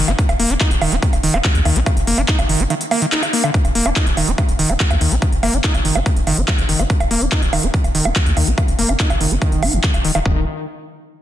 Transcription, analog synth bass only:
0.08 0.14 F#1 medium
0.29 0.35 D#1 medium
0.40 0.45 D#1 loud
0.50 0.56 D#1 medium
0.71 0.77 D#1 medium
0.81 0.87 D#1 loud
0.92 0.98 D#1 medium
1.13 1.19 D#1 medium
1.23 1.29 D#1 medium
1.34 1.40 D#1 medium
1.55 1.61 D#2 medium
1.65 1.71 D#2 loud
1.76 1.82 A#1 medium
1.97 2.03 F1 medium
2.07 2.13 F1 loud
2.18 2.24 F1 medium
2.39 2.45 F#1 medium
2.49 2.55 F#1 loud
2.60 2.66 F#1 medium
3.65 3.71 D#1 medium
3.75 3.81 D#1 loud
3.86 3.92 D#1 medium
4.07 4.13 D#1 medium
4.17 4.23 D#1 loud
4.28 4.34 D#1 loud
4.49 4.54 D#1 medium
4.59 4.65 D#1 medium
4.70 4.75 D#1 medium
4.91 4.96 D#2 medium
5.01 5.07 D#2 loud
5.12 5.17 A#1 medium
5.33 5.38 F1 medium
5.43 5.49 F1 loud
5.54 5.59 F1 medium
5.74 5.80 F#1 medium
5.85 5.91 F#1 loud
5.95 6.01 F#1 medium
6.16 6.22 D#1 medium
6.27 6.33 F#1 loud
6.37 6.43 F#1 medium
6.58 6.64 F#1 medium
6.69 6.75 F#1 loud
6.79 6.85 F#1 medium
7.00 7.06 D#1 medium
7.11 7.17 D#1 loud
7.21 7.27 D#1 medium
7.42 7.48 D#1 medium
7.53 7.59 D#1 loud
7.63 7.69 D#1 medium
7.84 7.90 D#1 medium
7.95 8.01 D#1 loud
8.05 8.11 D#1 medium
8.26 8.32 D#2 medium
8.37 8.43 D#2 loud
8.47 8.53 A#1 medium
8.68 8.74 F1 medium
8.79 8.85 F1 loud
8.89 8.95 F1 medium
9.10 9.16 F#1 medium
9.21 9.27 F#1 loud
9.31 9.37 F#1 loud
9.52 9.58 D#1 medium
9.63 9.68 F#1 loud
9.73 9.79 F#1 loud
9.94 10.00 D#1 medium
10.05 10.10 D#1 loud
10.15 10.21 D#1 medium
10.26 10.45 D#1 loud

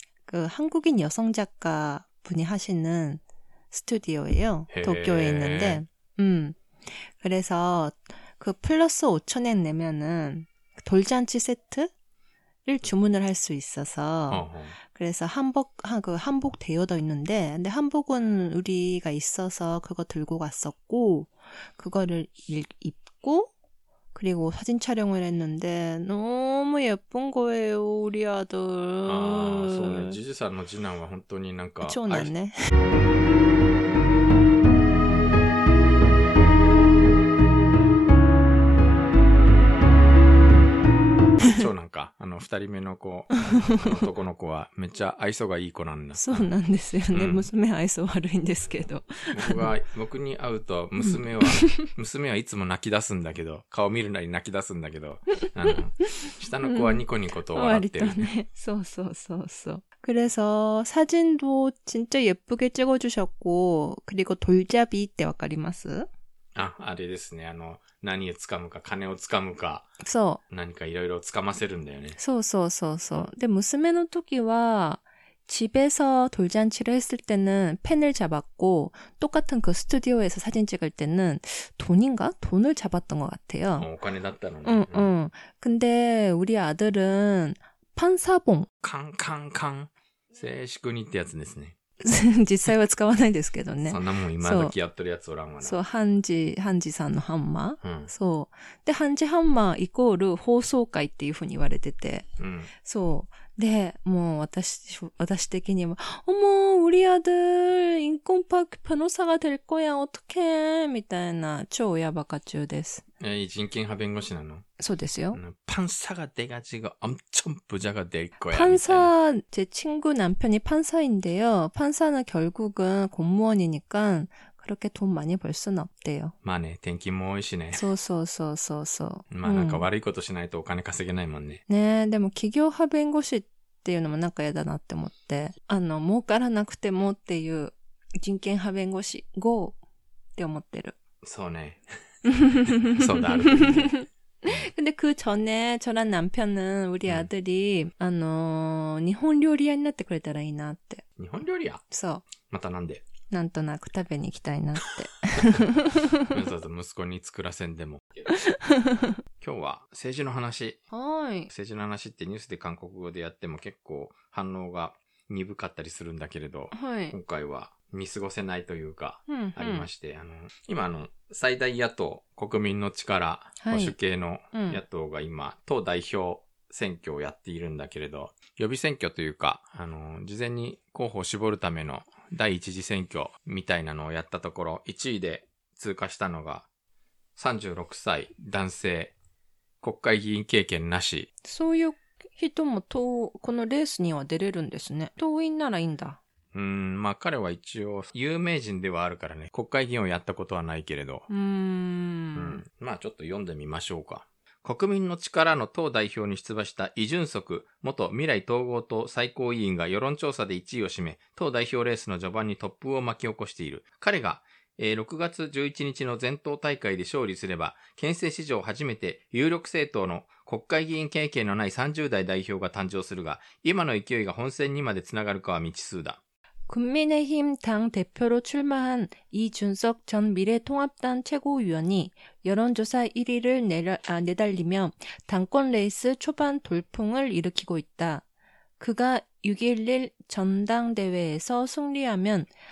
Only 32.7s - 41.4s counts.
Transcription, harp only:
32.70 34.08 C#4 medium
32.70 32.98 E4 medium
32.70 34.66 F#4 medium
32.70 34.00 A#4 medium
32.92 33.33 D#4 medium
33.27 34.01 E4 medium
33.95 34.36 D#4 medium
34.30 35.66 E4 medium
34.64 37.75 B3 medium
35.33 37.60 G#4 medium
35.67 36.41 E4 medium
36.35 36.76 D#4 medium
36.70 37.44 E4 medium
37.38 37.79 D#4 medium
37.73 39.12 E4 medium
38.08 39.81 C#4 medium
38.78 41.05 G#4 medium
39.13 40.16 E4 medium
39.82 41.39 C#4 medium
40.16 40.90 E4 medium
40.84 41.24 D#4 medium
41.18 41.39 E4 medium

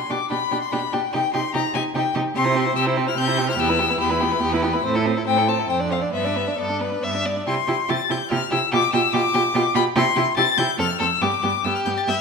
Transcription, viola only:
0.10 0.18 D4 medium
0.30 0.38 D4 medium
0.51 0.59 D4 medium
0.72 0.80 D4 medium
0.93 1.01 D4 medium
1.14 1.22 D#4 medium
1.34 1.42 D#4 medium
1.55 1.63 D#4 medium
1.75 1.83 D#4 medium
1.95 2.03 D#4 medium
2.15 2.23 D#4 medium
2.36 2.47 C4 medium
2.45 2.56 E4 medium
2.55 2.67 C4 medium
2.66 2.75 E4 medium
2.76 2.88 C4 medium
2.87 2.99 E4 medium
2.97 3.09 C4 medium
3.08 3.17 E4 medium
3.18 3.30 C4 medium
3.28 3.40 E4 medium
3.38 3.50 C4 medium
3.49 3.58 E4 medium
3.59 3.71 B3 medium
3.70 3.82 E4 medium
3.80 3.92 B3 medium
3.91 4.00 E4 medium
4.01 4.13 B3 medium
4.12 4.24 E4 medium
4.22 4.34 B3 medium
4.32 4.42 E4 medium
4.43 4.55 B3 medium
4.54 4.66 E4 medium
4.64 4.76 B3 medium
4.75 4.84 E4 medium
4.85 4.97 C4 medium
4.96 5.07 E4 medium
5.06 5.19 C4 medium
5.17 5.27 E4 medium
5.27 5.39 C4 medium
5.38 5.50 E4 medium
5.48 5.61 C4 medium
5.59 5.69 E4 soft
5.70 5.82 C4 medium
5.80 5.93 D4 medium
5.92 6.04 C4 medium
6.02 6.13 D4 soft
6.14 6.27 B3 medium
6.26 6.38 D4 soft
6.36 6.49 B3 soft
6.47 6.58 D4 soft
6.58 6.71 B3 soft
6.69 6.82 D4 soft
6.80 6.93 B3 soft
6.91 7.02 D4 soft
7.03 7.16 B3 soft
7.14 7.26 D4 soft
7.25 7.37 B3 soft
7.36 7.46 D4 soft
7.47 7.55 E4 medium
7.68 7.76 E4 medium
7.89 7.97 E4 medium
8.09 8.17 E4 medium
8.30 8.38 E4 medium
8.51 8.59 E4 medium
8.72 8.80 F4 medium
8.93 9.01 F4 medium
9.14 9.22 F4 medium
9.34 9.42 F4 medium
9.55 9.63 F4 medium
9.76 9.84 F4 medium
9.96 10.04 E4 medium
10.17 10.25 E4 medium
10.38 10.46 E4 medium
10.59 10.67 E4 medium
10.79 10.87 C4 medium
11.01 11.09 C4 medium
11.22 11.30 B3 medium
11.44 11.52 B3 medium
11.65 11.73 B3 medium
11.87 11.95 B3 medium
12.08 12.16 B3 medium

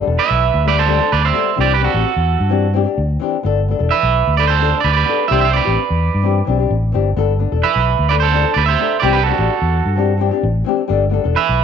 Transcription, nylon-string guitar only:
0.07 0.22 D4 soft
0.07 0.22 A4 medium
0.11 0.24 B3 soft
0.64 0.80 G3 medium
0.64 0.80 B3 medium
0.64 0.81 D4 medium
0.64 muted nylon-string guitar stroke medium
0.87 1.01 G3 medium
0.87 1.01 B3 medium
0.87 1.00 D4 medium
0.87 0.99 A4 medium
1.00 1.16 B3 soft
1.00 1.15 D4 soft
1.00 1.15 A4 medium
1.32 1.49 G3 medium
1.32 1.50 B3 medium
1.32 1.51 A4 medium
1.32 muted nylon-string guitar stroke medium
1.56 1.72 E3 medium
1.56 1.73 C4 medium
1.56 1.73 D4 medium
1.56 1.74 G4 medium
1.79 1.93 E3 medium
1.79 1.94 C4 medium
1.79 1.94 D4 medium
1.79 1.92 G4 medium
1.93 2.09 C4 soft
1.93 2.08 G4 medium
2.49 2.65 E3 medium
2.49 2.66 C4 medium
2.49 2.66 D4 medium
2.49 2.67 G4 medium
2.73 2.87 E3 medium
2.73 2.87 C4 medium
2.73 2.85 D4 medium
2.73 2.83 G4 medium
2.84 3.01 D4 medium
2.84 3.00 G4 medium
2.84 muted nylon-string guitar stroke soft
3.20 3.36 E3 medium
3.20 3.36 C4 medium
3.20 3.37 D4 medium
3.20 3.37 G4 medium
3.43 3.59 B3 medium
3.43 3.60 D4 medium
3.43 3.60 A4 medium
3.68 3.81 B3 medium
3.68 3.82 D4 medium
3.68 3.78 A4 medium
3.79 3.94 A4 medium
3.83 3.96 D4 soft
4.35 4.53 D4 medium
4.35 4.53 A4 medium
4.35 muted nylon-string guitar stroke medium
4.59 4.73 B3 medium
4.59 4.74 D4 medium
4.59 4.70 A4 medium
4.72 4.88 D4 soft
4.72 muted nylon-string guitar stroke medium
5.05 5.21 B3 medium
5.05 5.23 D4 medium
5.05 5.23 A4 medium
5.29 5.45 E3 medium
5.29 5.45 C4 medium
5.29 5.46 D4 medium
5.29 5.46 G4 medium
5.52 5.66 E3 medium
5.52 5.66 C4 medium
5.52 5.65 D4 medium
5.65 5.81 C4 soft
5.65 5.80 D4 soft
5.65 5.80 G4 medium
6.22 6.38 E3 medium
6.22 6.38 C4 medium
6.22 6.39 D4 medium
6.22 6.40 G4 medium
6.45 6.59 E3 medium
6.45 6.60 C4 medium
6.45 6.59 D4 medium
6.49 6.58 G4 medium
6.59 6.75 C4 soft
6.59 6.74 D4 medium
6.59 6.73 G4 medium
6.92 7.08 E3 medium
6.92 7.09 C4 medium
6.92 7.09 D4 medium
6.92 7.09 G4 medium
7.16 7.32 B3 medium
7.16 7.32 D4 medium
7.16 7.33 A4 medium
7.39 7.52 B3 medium
7.39 7.53 D4 medium
7.52 7.68 D4 soft
7.52 7.66 A4 medium
8.08 8.24 B3 medium
8.08 8.25 D4 medium
8.12 8.26 A4 medium
8.32 8.45 B3 medium
8.32 8.46 D4 medium
8.36 8.42 A4 medium
8.43 8.58 A4 medium
8.47 8.60 D4 soft
8.79 8.94 B3 medium
8.79 8.95 D4 medium
8.79 8.96 A4 medium
9.02 9.17 E3 medium
9.02 9.18 C4 medium
9.02 9.18 D4 medium
9.02 9.19 G4 medium
9.26 9.39 E3 medium
9.26 9.39 C4 medium
9.26 9.37 D4 medium
9.26 9.36 G4 medium
9.37 9.52 D4 medium
9.37 9.52 G4 medium
9.41 muted nylon-string guitar stroke soft
9.95 10.11 E3 medium
9.95 10.11 C4 medium
9.95 10.12 D4 medium
9.95 10.12 G4 medium
10.18 10.31 E3 medium
10.18 10.32 C4 medium
10.18 10.32 D4 medium
10.18 10.30 G4 medium
10.31 10.47 C4 soft
10.31 10.46 D4 medium
10.31 10.45 G4 medium
10.64 10.80 E3 medium
10.64 10.81 C4 medium
10.64 10.82 D4 medium
10.69 10.82 G4 medium
10.88 11.03 G3 medium
10.88 11.04 B3 medium
10.88 11.04 D4 medium
10.88 11.05 A4 medium
11.09 11.24 G3 medium
11.09 11.24 B3 medium
11.09 11.24 D4 medium
11.09 11.22 A4 medium
11.24 11.40 B3 soft
11.24 11.39 D4 soft
11.24 11.38 A4 soft

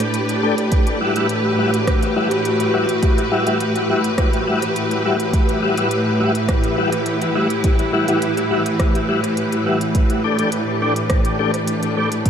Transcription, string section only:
0.00 12.29 A2 medium
0.00 0.72 A3 medium
0.00 2.58 D4 medium
0.00 12.29 G4 medium
0.00 12.29 B4 medium
0.93 12.29 E3 medium
1.40 6.47 F#4 medium
6.31 10.98 E4 medium
10.71 12.29 D4 medium

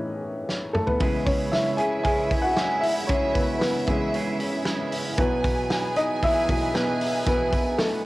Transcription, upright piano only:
0.00 1.03 A2 medium
0.00 1.00 E3 medium
0.00 0.88 B3 medium
0.00 1.03 C#4 medium
0.00 1.02 D#4 medium
0.00 0.86 B4 medium
0.00 1.03 C#5 loud
0.00 1.03 D#5 loud
0.73 0.87 A3 medium
0.73 0.86 A4 medium
0.86 1.24 B3 medium
0.86 1.28 B4 medium
1.00 1.35 C#3 medium
1.00 1.35 E3 soft
1.00 1.36 G#3 medium
1.26 1.51 C#4 medium
1.26 1.51 C#5 medium
1.52 1.78 E4 medium
1.52 1.79 E5 medium
1.77 2.04 G#4 medium
1.77 2.02 G#5 loud
2.03 2.42 G#4 medium
2.03 2.45 G#5 loud
2.42 2.81 F#4 medium
2.42 2.79 F#5 loud
2.81 3.07 E4 medium
2.81 3.09 E5 medium
3.07 3.34 C#4 medium
3.07 3.35 C#5 medium
3.34 3.59 B3 medium
3.34 3.57 B4 medium
3.59 4.62 B3 medium
3.59 4.60 B4 medium
3.87 4.62 C#3 medium
3.87 4.62 E3 medium
3.87 4.62 G#3 medium
5.18 5.93 B2 medium
5.18 5.93 E3 medium
5.18 5.93 F#3 medium
5.18 5.93 B3 medium
5.18 5.99 B4 medium
5.97 6.22 D#4 medium
5.97 6.23 D#5 loud
6.24 6.72 E4 medium
6.24 6.77 E5 loud
6.49 6.72 B2 medium
6.49 6.72 E3 medium
6.49 6.73 F#3 medium
6.75 7.24 B3 medium
6.75 7.26 B4 medium
7.27 7.76 B3 medium
7.27 7.81 B4 loud
7.78 8.03 A3 medium
7.78 8.05 A4 medium

